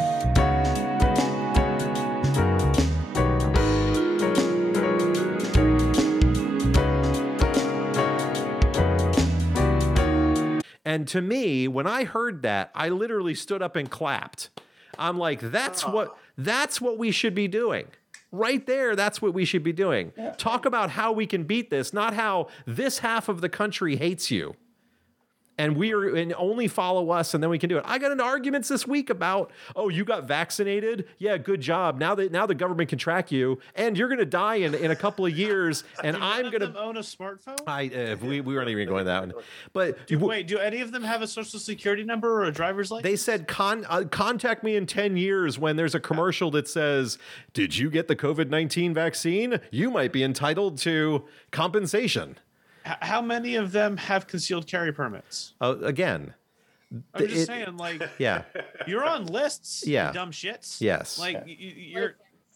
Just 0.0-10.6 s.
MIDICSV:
0, 0, Header, 1, 7, 480
1, 0, Start_track
1, 0, Tempo, 800000
1, 217, Time_signature, 4, 2, 24, 8
1, 6375, End_track
2, 0, Start_track
2, 0, Title_t, "Vibraphone"
2, 0, Program_c, 0, 11
2, 0, Note_on_c, 0, 77, 96
2, 241, Note_on_c, 0, 78, 101
2, 243, Note_off_c, 0, 77, 0
2, 712, Note_on_c, 0, 80, 78
2, 723, Note_off_c, 0, 78, 0
2, 1641, Note_off_c, 0, 80, 0
2, 2145, Note_on_c, 0, 63, 88
2, 2382, Note_on_c, 0, 65, 100
2, 2388, Note_off_c, 0, 63, 0
2, 3076, Note_off_c, 0, 65, 0
2, 3105, Note_on_c, 0, 66, 98
2, 3211, Note_off_c, 0, 66, 0
2, 3343, Note_on_c, 0, 63, 96
2, 3834, Note_off_c, 0, 63, 0
2, 3834, Note_on_c, 0, 61, 88
2, 4761, Note_off_c, 0, 61, 0
2, 5980, Note_on_c, 0, 63, 94
2, 6375, Note_off_c, 0, 63, 0
2, 6375, End_track
3, 0, Start_track
3, 0, Title_t, "Grand piano"
3, 0, Program_c, 1, 0
3, 0, Control_c, 1, 64, 127
3, 0, Note_on_c, 1, 51, 66
3, 0, Note_on_c, 1, 58, 60
3, 0, Note_on_c, 1, 63, 57
3, 0, Note_on_c, 1, 66, 55
3, 0, Note_on_c, 1, 72, 68
3, 0, Note_on_c, 1, 73, 87
3, 0, Note_on_c, 1, 75, 73
3, 181, Note_off_c, 1, 51, 0
3, 183, Note_off_c, 1, 58, 0
3, 186, Note_off_c, 1, 63, 0
3, 187, Note_off_c, 1, 66, 0
3, 190, Note_off_c, 1, 75, 0
3, 215, Note_on_c, 1, 49, 96
3, 218, Note_on_c, 1, 59, 82
3, 221, Note_on_c, 1, 63, 82
3, 224, Note_on_c, 1, 66, 87
3, 225, Control_c, 1, 64, 0
3, 227, Note_off_c, 1, 72, 0
3, 227, Note_off_c, 1, 73, 0
3, 229, Note_on_c, 1, 73, 106
3, 341, Control_c, 1, 64, 127
3, 575, Note_off_c, 1, 49, 0
3, 577, Note_off_c, 1, 59, 0
3, 579, Note_off_c, 1, 63, 0
3, 580, Note_off_c, 1, 66, 0
3, 583, Note_off_c, 1, 73, 0
3, 596, Note_on_c, 1, 49, 69
3, 601, Note_on_c, 1, 59, 66
3, 607, Note_on_c, 1, 63, 73
3, 611, Note_on_c, 1, 66, 66
3, 612, Note_on_c, 1, 71, 83
3, 912, Note_off_c, 1, 49, 0
3, 914, Note_off_c, 1, 59, 0
3, 917, Note_off_c, 1, 63, 0
3, 920, Note_off_c, 1, 66, 0
3, 920, Note_off_c, 1, 71, 0
3, 928, Note_on_c, 1, 49, 83
3, 932, Note_on_c, 1, 59, 73
3, 934, Note_on_c, 1, 63, 71
3, 941, Note_on_c, 1, 66, 72
3, 943, Note_on_c, 1, 73, 93
3, 1388, Note_off_c, 1, 49, 0
3, 1390, Note_off_c, 1, 59, 0
3, 1391, Note_off_c, 1, 63, 0
3, 1394, Note_off_c, 1, 66, 0
3, 1395, Note_off_c, 1, 73, 0
3, 1413, Note_on_c, 1, 49, 75
3, 1417, Note_on_c, 1, 59, 62
3, 1421, Note_on_c, 1, 63, 64
3, 1425, Note_on_c, 1, 66, 70
3, 1427, Note_on_c, 1, 70, 75
3, 1655, Note_off_c, 1, 49, 0
3, 1657, Note_off_c, 1, 59, 0
3, 1659, Note_off_c, 1, 63, 0
3, 1661, Note_off_c, 1, 66, 0
3, 1662, Note_off_c, 1, 70, 0
3, 1664, Control_c, 1, 64, 0
3, 1783, Control_c, 1, 64, 127
3, 1888, Note_on_c, 1, 51, 72
3, 1889, Note_on_c, 1, 63, 60
3, 1890, Note_on_c, 1, 66, 67
3, 1895, Note_on_c, 1, 67, 63
3, 1900, Note_on_c, 1, 71, 60
3, 1901, Note_on_c, 1, 73, 82
3, 2115, Note_off_c, 1, 63, 0
3, 2120, Note_off_c, 1, 51, 0
3, 2121, Note_off_c, 1, 66, 0
3, 2123, Note_on_c, 1, 56, 100
3, 2124, Note_off_c, 1, 67, 0
3, 2124, Note_on_c, 1, 63, 85
3, 2126, Note_off_c, 1, 71, 0
3, 2127, Note_off_c, 1, 73, 0
3, 2130, Note_on_c, 1, 66, 90
3, 2135, Note_on_c, 1, 70, 79
3, 2136, Note_on_c, 1, 71, 106
3, 2145, Control_c, 1, 64, 0
3, 2245, Control_c, 1, 64, 127
3, 2490, Note_off_c, 1, 56, 0
3, 2490, Note_off_c, 1, 63, 0
3, 2493, Note_off_c, 1, 66, 0
3, 2496, Note_off_c, 1, 70, 0
3, 2496, Note_off_c, 1, 71, 0
3, 2517, Note_on_c, 1, 56, 70
3, 2522, Note_on_c, 1, 63, 70
3, 2528, Note_on_c, 1, 54, 66
3, 2533, Note_on_c, 1, 70, 71
3, 2533, Note_on_c, 1, 73, 83
3, 2832, Note_off_c, 1, 56, 0
3, 2835, Note_off_c, 1, 63, 0
3, 2838, Note_off_c, 1, 54, 0
3, 2840, Note_off_c, 1, 70, 0
3, 2841, Note_off_c, 1, 73, 0
3, 2844, Note_on_c, 1, 56, 81
3, 2847, Note_on_c, 1, 63, 72
3, 2851, Note_on_c, 1, 54, 70
3, 2854, Note_on_c, 1, 70, 73
3, 2858, Note_on_c, 1, 71, 66
3, 2898, Note_on_c, 1, 73, 87
3, 2907, Note_off_c, 1, 71, 0
3, 3305, Note_off_c, 1, 56, 0
3, 3307, Note_off_c, 1, 63, 0
3, 3309, Note_off_c, 1, 54, 0
3, 3310, Note_off_c, 1, 70, 0
3, 3328, Note_on_c, 1, 56, 65
3, 3331, Note_on_c, 1, 63, 61
3, 3333, Note_off_c, 1, 73, 0
3, 3334, Note_on_c, 1, 66, 60
3, 3338, Note_on_c, 1, 70, 60
3, 3342, Note_on_c, 1, 73, 76
3, 4015, Note_off_c, 1, 56, 0
3, 4017, Note_off_c, 1, 63, 0
3, 4018, Note_off_c, 1, 66, 0
3, 4020, Note_off_c, 1, 70, 0
3, 4022, Note_off_c, 1, 73, 0
3, 4045, Note_on_c, 1, 49, 100
3, 4052, Note_on_c, 1, 61, 85
3, 4053, Note_on_c, 1, 63, 84
3, 4056, Note_on_c, 1, 66, 86
3, 4064, Control_c, 1, 64, 0
3, 4064, Note_on_c, 1, 71, 107
3, 4166, Control_c, 1, 64, 127
3, 4410, Note_off_c, 1, 49, 0
3, 4414, Note_off_c, 1, 61, 0
3, 4414, Note_off_c, 1, 63, 0
3, 4416, Note_off_c, 1, 66, 0
3, 4420, Note_off_c, 1, 71, 0
3, 4439, Note_on_c, 1, 49, 95
3, 4444, Note_on_c, 1, 61, 87
3, 4450, Note_on_c, 1, 63, 80
3, 4454, Note_on_c, 1, 66, 86
3, 4456, Note_on_c, 1, 70, 98
3, 4753, Note_off_c, 1, 49, 0
3, 4756, Note_off_c, 1, 61, 0
3, 4759, Note_off_c, 1, 63, 0
3, 4761, Note_off_c, 1, 66, 0
3, 4762, Note_off_c, 1, 70, 0
3, 4774, Note_on_c, 1, 49, 97
3, 4779, Note_on_c, 1, 61, 87
3, 4784, Note_on_c, 1, 63, 91
3, 4786, Note_on_c, 1, 66, 90
3, 4789, Note_on_c, 1, 73, 107
3, 5231, Note_off_c, 1, 49, 0
3, 5233, Note_off_c, 1, 61, 0
3, 5236, Note_off_c, 1, 63, 0
3, 5237, Note_off_c, 1, 66, 0
3, 5238, Note_off_c, 1, 73, 0
3, 5246, Note_on_c, 1, 49, 77
3, 5251, Note_on_c, 1, 61, 70
3, 5258, Note_on_c, 1, 63, 72
3, 5261, Note_on_c, 1, 66, 67
3, 5265, Note_on_c, 1, 71, 87
3, 5492, Note_off_c, 1, 49, 0
3, 5494, Note_off_c, 1, 61, 0
3, 5498, Note_off_c, 1, 63, 0
3, 5499, Note_off_c, 1, 66, 0
3, 5501, Note_off_c, 1, 71, 0
3, 5504, Control_c, 1, 64, 0
3, 5627, Control_c, 1, 64, 127
3, 5727, Note_on_c, 1, 52, 70
3, 5730, Note_on_c, 1, 59, 72
3, 5733, Note_on_c, 1, 66, 70
3, 5738, Note_on_c, 1, 67, 74
3, 5740, Note_on_c, 1, 74, 82
3, 5960, Note_off_c, 1, 52, 0
3, 5961, Note_off_c, 1, 59, 0
3, 5963, Note_off_c, 1, 66, 0
3, 5965, Note_off_c, 1, 67, 0
3, 5966, Note_off_c, 1, 74, 0
3, 5972, Note_on_c, 1, 51, 96
3, 5979, Note_on_c, 1, 58, 91
3, 5979, Note_on_c, 1, 65, 88
3, 5983, Note_on_c, 1, 66, 90
3, 5984, Control_c, 1, 64, 0
3, 5987, Note_on_c, 1, 73, 107
3, 6105, Control_c, 1, 64, 127
3, 6334, Note_off_c, 1, 51, 0
3, 6337, Note_off_c, 1, 58, 0
3, 6338, Note_off_c, 1, 65, 0
3, 6340, Note_off_c, 1, 66, 0
3, 6342, Note_off_c, 1, 73, 0
3, 6375, End_track
4, 0, Start_track
4, 0, Title_t, "String section"
4, 0, Program_c, 2, 48
4, 0, Note_on_c, 2, 49, 75
4, 0, Note_on_c, 2, 51, 76
4, 0, Note_on_c, 2, 58, 66
4, 0, Note_on_c, 2, 63, 85
4, 196, Note_off_c, 2, 58, 0
4, 196, Note_off_c, 2, 63, 0
4, 197, Note_off_c, 2, 51, 0
4, 210, Note_on_c, 2, 56, 68
4, 210, Note_on_c, 2, 66, 78
4, 217, Note_on_c, 2, 59, 68
4, 1639, Note_off_c, 2, 56, 0
4, 1639, Note_off_c, 2, 66, 0
4, 1642, Note_off_c, 2, 59, 0
4, 1652, Note_on_c, 2, 59, 61
4, 1652, Note_on_c, 2, 63, 70
4, 1653, Note_on_c, 2, 55, 62
4, 2114, Note_off_c, 2, 49, 0
4, 2129, Note_off_c, 2, 59, 0
4, 2130, Note_off_c, 2, 55, 0
4, 2130, Note_off_c, 2, 63, 0
4, 2135, Note_on_c, 2, 59, 71
4, 2136, Note_on_c, 2, 51, 78
4, 2138, Note_on_c, 2, 68, 82
4, 2139, Note_on_c, 2, 56, 65
4, 4037, Note_off_c, 2, 51, 0
4, 4055, Note_on_c, 2, 49, 78
4, 5473, Note_off_c, 2, 68, 0
4, 5474, Note_off_c, 2, 56, 0
4, 5481, Note_off_c, 2, 49, 0
4, 5504, Note_on_c, 2, 62, 67
4, 5506, Note_on_c, 2, 55, 62
4, 5507, Note_on_c, 2, 64, 74
4, 5952, Note_off_c, 2, 59, 0
4, 5975, Note_off_c, 2, 62, 0
4, 5977, Note_off_c, 2, 55, 0
4, 5977, Note_off_c, 2, 64, 0
4, 5978, Note_on_c, 2, 51, 74
4, 5981, Note_on_c, 2, 49, 73
4, 5981, Note_on_c, 2, 58, 66
4, 5984, Note_on_c, 2, 63, 91
4, 6375, Note_off_c, 2, 49, 0
4, 6375, Note_off_c, 2, 51, 0
4, 6375, Note_off_c, 2, 58, 0
4, 6375, Note_off_c, 2, 63, 0
4, 6375, End_track
5, 0, Start_track
5, 0, Title_t, "Fingered electric bass"
5, 0, Program_c, 3, 33
5, 145, Note_on_c, 3, 35, 82
5, 224, Note_off_c, 3, 35, 0
5, 224, Note_on_c, 3, 37, 97
5, 429, Note_off_c, 3, 37, 0
5, 1342, Note_on_c, 3, 49, 86
5, 1413, Note_off_c, 3, 49, 0
5, 1431, Note_on_c, 3, 42, 90
5, 1556, Note_off_c, 3, 42, 0
5, 1582, Note_on_c, 3, 37, 94
5, 1653, Note_off_c, 3, 37, 0
5, 1670, Note_on_c, 3, 39, 85
5, 1795, Note_off_c, 3, 39, 0
5, 1908, Note_on_c, 3, 35, 78
5, 2062, Note_off_c, 3, 35, 0
5, 2062, Note_on_c, 3, 37, 75
5, 2133, Note_off_c, 3, 37, 0
5, 2143, Note_on_c, 3, 32, 103
5, 2348, Note_off_c, 3, 32, 0
5, 3338, Note_on_c, 3, 34, 103
5, 3545, Note_off_c, 3, 34, 0
5, 3739, Note_on_c, 3, 35, 85
5, 3811, Note_off_c, 3, 35, 0
5, 3985, Note_on_c, 3, 35, 85
5, 4062, Note_off_c, 3, 35, 0
5, 4062, Note_on_c, 3, 37, 97
5, 4267, Note_off_c, 3, 37, 0
5, 5274, Note_on_c, 3, 41, 101
5, 5474, Note_off_c, 3, 41, 0
5, 5515, Note_on_c, 3, 40, 103
5, 5715, Note_off_c, 3, 40, 0
5, 5755, Note_on_c, 3, 37, 83
5, 5955, Note_off_c, 3, 37, 0
5, 5986, Note_on_c, 3, 39, 99
5, 6189, Note_off_c, 3, 39, 0
5, 6375, End_track
6, 0, Start_track
6, 0, Title_t, "Muted fingered electric bass strokes"
6, 3592, Note_on_c, 9, 29, 41
6, 3652, Note_off_c, 9, 29, 0
6, 6375, End_track
7, 0, Start_track
7, 0, Title_t, "Drums"
7, 123, Note_on_c, 9, 42, 50
7, 183, Note_off_c, 9, 42, 0
7, 212, Note_on_c, 9, 42, 91
7, 217, Note_on_c, 9, 36, 113
7, 224, Note_on_c, 9, 64, 76
7, 272, Note_off_c, 9, 42, 0
7, 277, Note_off_c, 9, 36, 0
7, 284, Note_off_c, 9, 64, 0
7, 383, Note_on_c, 9, 38, 39
7, 443, Note_off_c, 9, 38, 0
7, 452, Note_on_c, 9, 42, 61
7, 457, Note_on_c, 9, 63, 70
7, 512, Note_off_c, 9, 42, 0
7, 517, Note_off_c, 9, 63, 0
7, 599, Note_on_c, 9, 42, 51
7, 612, Note_on_c, 9, 36, 96
7, 617, Note_on_c, 9, 63, 68
7, 659, Note_off_c, 9, 42, 0
7, 672, Note_off_c, 9, 36, 0
7, 677, Note_off_c, 9, 63, 0
7, 694, Note_on_c, 9, 42, 90
7, 710, Note_on_c, 9, 38, 113
7, 754, Note_off_c, 9, 42, 0
7, 770, Note_off_c, 9, 38, 0
7, 849, Note_on_c, 9, 62, 29
7, 909, Note_off_c, 9, 62, 0
7, 927, Note_on_c, 9, 42, 61
7, 938, Note_on_c, 9, 63, 65
7, 939, Note_on_c, 9, 36, 94
7, 987, Note_off_c, 9, 42, 0
7, 998, Note_off_c, 9, 63, 0
7, 999, Note_off_c, 9, 36, 0
7, 1076, Note_on_c, 9, 42, 54
7, 1084, Note_on_c, 9, 64, 61
7, 1136, Note_off_c, 9, 42, 0
7, 1144, Note_off_c, 9, 64, 0
7, 1171, Note_on_c, 9, 62, 34
7, 1172, Note_on_c, 9, 42, 72
7, 1231, Note_off_c, 9, 62, 0
7, 1232, Note_off_c, 9, 42, 0
7, 1336, Note_on_c, 9, 62, 29
7, 1339, Note_on_c, 9, 38, 35
7, 1396, Note_off_c, 9, 62, 0
7, 1399, Note_off_c, 9, 38, 0
7, 1405, Note_on_c, 9, 42, 68
7, 1465, Note_off_c, 9, 42, 0
7, 1556, Note_on_c, 9, 42, 51
7, 1616, Note_off_c, 9, 42, 0
7, 1644, Note_on_c, 9, 42, 75
7, 1669, Note_on_c, 9, 38, 109
7, 1704, Note_off_c, 9, 42, 0
7, 1729, Note_off_c, 9, 38, 0
7, 1808, Note_on_c, 9, 62, 29
7, 1868, Note_off_c, 9, 62, 0
7, 1890, Note_on_c, 9, 42, 60
7, 1899, Note_on_c, 9, 64, 66
7, 1950, Note_off_c, 9, 42, 0
7, 1959, Note_off_c, 9, 64, 0
7, 2040, Note_on_c, 9, 42, 48
7, 2100, Note_off_c, 9, 42, 0
7, 2133, Note_on_c, 9, 49, 105
7, 2134, Note_on_c, 9, 36, 112
7, 2193, Note_off_c, 9, 49, 0
7, 2194, Note_off_c, 9, 36, 0
7, 2366, Note_on_c, 9, 42, 64
7, 2426, Note_off_c, 9, 42, 0
7, 2514, Note_on_c, 9, 42, 51
7, 2574, Note_off_c, 9, 42, 0
7, 2611, Note_on_c, 9, 42, 92
7, 2627, Note_on_c, 9, 38, 112
7, 2671, Note_off_c, 9, 42, 0
7, 2687, Note_off_c, 9, 38, 0
7, 2847, Note_on_c, 9, 42, 59
7, 2907, Note_off_c, 9, 42, 0
7, 2996, Note_on_c, 9, 42, 55
7, 3056, Note_off_c, 9, 42, 0
7, 3087, Note_on_c, 9, 42, 78
7, 3147, Note_off_c, 9, 42, 0
7, 3238, Note_on_c, 9, 42, 39
7, 3259, Note_on_c, 9, 38, 36
7, 3298, Note_off_c, 9, 42, 0
7, 3319, Note_off_c, 9, 38, 0
7, 3322, Note_on_c, 9, 42, 79
7, 3331, Note_on_c, 9, 36, 96
7, 3382, Note_off_c, 9, 42, 0
7, 3391, Note_off_c, 9, 36, 0
7, 3475, Note_on_c, 9, 42, 52
7, 3535, Note_off_c, 9, 42, 0
7, 3563, Note_on_c, 9, 42, 74
7, 3588, Note_on_c, 9, 38, 113
7, 3623, Note_off_c, 9, 42, 0
7, 3648, Note_off_c, 9, 38, 0
7, 3729, Note_on_c, 9, 36, 97
7, 3789, Note_off_c, 9, 36, 0
7, 3808, Note_on_c, 9, 42, 61
7, 3868, Note_off_c, 9, 42, 0
7, 3958, Note_on_c, 9, 42, 49
7, 4018, Note_off_c, 9, 42, 0
7, 4045, Note_on_c, 9, 42, 98
7, 4054, Note_on_c, 9, 36, 127
7, 4105, Note_off_c, 9, 42, 0
7, 4114, Note_off_c, 9, 36, 0
7, 4216, Note_on_c, 9, 38, 35
7, 4276, Note_off_c, 9, 38, 0
7, 4284, Note_on_c, 9, 42, 60
7, 4344, Note_off_c, 9, 42, 0
7, 4432, Note_on_c, 9, 42, 52
7, 4449, Note_on_c, 9, 36, 94
7, 4492, Note_off_c, 9, 42, 0
7, 4509, Note_off_c, 9, 36, 0
7, 4524, Note_on_c, 9, 42, 93
7, 4540, Note_on_c, 9, 38, 118
7, 4584, Note_off_c, 9, 42, 0
7, 4600, Note_off_c, 9, 38, 0
7, 4763, Note_on_c, 9, 42, 62
7, 4823, Note_off_c, 9, 42, 0
7, 4914, Note_on_c, 9, 42, 55
7, 4974, Note_off_c, 9, 42, 0
7, 5009, Note_on_c, 9, 42, 78
7, 5069, Note_off_c, 9, 42, 0
7, 5171, Note_on_c, 9, 36, 91
7, 5231, Note_off_c, 9, 36, 0
7, 5243, Note_on_c, 9, 42, 80
7, 5303, Note_off_c, 9, 42, 0
7, 5392, Note_on_c, 9, 42, 46
7, 5452, Note_off_c, 9, 42, 0
7, 5479, Note_on_c, 9, 42, 72
7, 5505, Note_on_c, 9, 38, 122
7, 5539, Note_off_c, 9, 42, 0
7, 5565, Note_off_c, 9, 38, 0
7, 5638, Note_on_c, 9, 42, 37
7, 5698, Note_off_c, 9, 42, 0
7, 5734, Note_on_c, 9, 42, 65
7, 5794, Note_off_c, 9, 42, 0
7, 5883, Note_on_c, 9, 42, 50
7, 5943, Note_off_c, 9, 42, 0
7, 5977, Note_on_c, 9, 42, 92
7, 5980, Note_on_c, 9, 36, 115
7, 6037, Note_off_c, 9, 42, 0
7, 6040, Note_off_c, 9, 36, 0
7, 6213, Note_on_c, 9, 42, 67
7, 6273, Note_off_c, 9, 42, 0
7, 6375, End_track
0, 0, End_of_file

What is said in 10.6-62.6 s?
and to me, when I heard that, I literally stood up and clapped. I'm like, that's ah. what that's what we should be doing. Right there, that's what we should be doing. Talk about how we can beat this, not how this half of the country hates you and we are and only follow us and then we can do it. I got into arguments this week about, oh, you got vaccinated? Yeah, good job. Now that now the government can track you and you're gonna die in, in a couple of years and I'm None of them gonna own a smartphone. I uh, we, we weren't even going that one. But Do, wait, do any of them have a social security number or a driver's license? they said con- uh, contact me in 10 years when there's a commercial that says, "Did you get the COVID-19 vaccine? You might be entitled to compensation." H- how many of them have concealed carry permits? Uh, again, I'm just it- saying, like yeah. you're on lists. Yeah. you dumb shits. Yes. like y- y- you're.